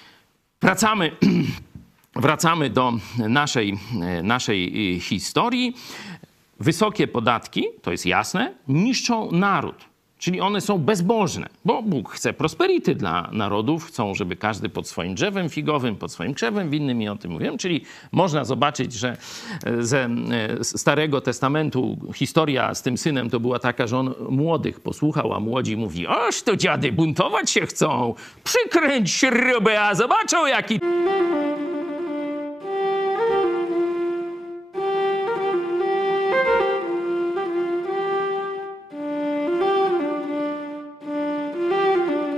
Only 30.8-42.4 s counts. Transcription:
30.80 31.07 F4 medium
31.06 31.21 G4 medium
31.20 31.34 F4 medium
31.33 31.57 D4 medium
31.58 31.68 D4 medium
31.66 31.75 F4 medium
31.73 31.83 D4 medium
31.82 31.90 F4 medium
31.88 31.99 D4 medium
31.98 32.08 F4 medium
32.07 32.38 D4 medium
32.63 33.17 G4 medium
33.16 33.27 A#4 loud
33.27 33.45 G4 medium
33.27 33.31 A#4 medium
33.43 33.69 F4 medium
33.70 34.45 F4 medium
34.76 35.28 G4 medium
35.27 35.38 A#4 medium
35.39 35.54 G4 medium
35.53 35.81 F4 medium
35.80 36.34 G4 medium
36.32 36.45 C5 loud
36.45 36.61 A#4 medium
36.45 36.47 C5 medium
36.60 36.84 G4 medium
36.85 37.38 F4 medium
37.36 37.49 G4 medium
37.49 37.86 F4 medium
37.88 38.63 G4 medium
38.94 39.49 D4 medium
39.47 39.62 F4 medium
39.61 39.88 G4 medium
39.87 40.01 F4 medium
40.00 40.26 D4 medium
40.27 40.75 D4 medium
41.04 41.53 D4 medium
41.56 41.72 F4 medium
41.70 41.96 G4 medium
41.95 42.10 F4 medium
42.08 42.35 D4 medium

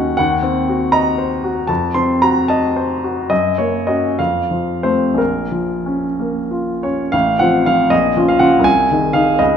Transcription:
0.00 0.15 D#2 soft
0.00 0.21 C#4 soft
0.00 0.16 D#4 soft
0.00 0.16 F#4 soft
0.00 0.16 F#5 medium
0.17 1.65 D#2 soft
0.17 0.93 F#5 medium
0.43 0.84 C4 soft
0.69 1.09 F#4 soft
0.92 1.33 D#5 soft
0.92 1.68 A#5 medium
1.18 1.59 C5 soft
1.44 1.69 F#4 soft
1.67 3.26 F2 medium
1.67 1.94 A5 medium
1.94 2.38 C4 soft
1.94 2.22 C6 medium
2.22 2.65 F#4 soft
2.22 2.49 A#5 medium
2.48 2.92 D#5 soft
2.48 3.30 A5 medium
2.76 3.19 C5 soft
3.04 3.31 F#4 soft
3.30 4.16 F#2 soft
3.30 3.58 D#5 medium
3.58 4.06 A#3 soft
3.58 3.87 C#5 medium
3.87 4.16 C#4 soft
3.87 4.15 F#4 soft
3.87 4.18 D#5 medium
4.19 5.16 F2 soft
4.19 4.84 F5 medium
4.51 5.05 F3 soft
4.83 5.15 A3 soft
4.83 5.15 C4 soft
4.83 5.18 C5 medium
5.14 7.07 A#1 soft
5.18 6.84 A#4 medium
5.52 6.06 F3 soft
5.86 6.38 C#4 soft
6.19 6.71 A#3 soft
6.51 7.02 F4 soft
6.83 7.14 C#4 soft
6.83 7.13 C#5 soft
7.12 7.39 A1 soft
7.12 7.39 F5 medium
7.39 7.64 F3 soft
7.39 7.64 C4 soft
7.39 7.64 F4 soft
7.39 7.66 F#5 medium
7.66 7.89 F3 soft
7.66 7.90 C4 soft
7.66 7.90 F4 soft
7.66 7.92 F5 medium
7.90 8.15 A#1 soft
7.90 8.28 D#5 medium
8.17 8.38 F3 soft
8.17 8.38 C#4 soft
8.17 8.39 F4 soft
8.28 8.41 F5 medium
8.39 8.63 F3 soft
8.39 8.63 C#4 soft
8.39 8.63 F4 soft
8.39 8.65 F#5 medium
8.59 8.86 C2 soft
8.64 9.14 G#5 medium
8.91 9.13 D#3 soft
8.91 9.13 D#4 soft
8.91 9.14 G#4 soft
9.13 9.37 D#3 soft
9.13 9.37 D#4 soft
9.13 9.37 G#4 soft
9.13 9.39 F5 medium
9.39 9.56 C#2 soft
9.39 9.56 D#5 medium

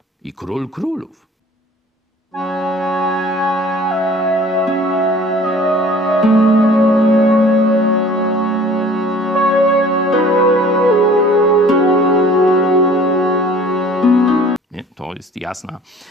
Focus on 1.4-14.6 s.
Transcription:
2.34 14.56 F#3 medium
2.34 14.56 C#4 medium
2.34 3.92 G#5 loud
3.90 5.45 E5 loud
4.67 7.57 C#4 medium
5.43 6.64 D#5 medium
6.23 9.56 A3 medium
6.63 7.01 C#5 medium
7.03 7.76 C#5 medium
9.35 10.09 C#5 loud
10.12 12.83 D#4 medium
10.12 10.92 B4 loud
10.90 11.72 G#4 loud
11.69 14.56 C#4 medium
11.69 14.03 F#4 medium
14.03 14.56 B3 soft
14.28 14.56 D#4 medium

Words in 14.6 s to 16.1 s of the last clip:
Nie? To jest jasna,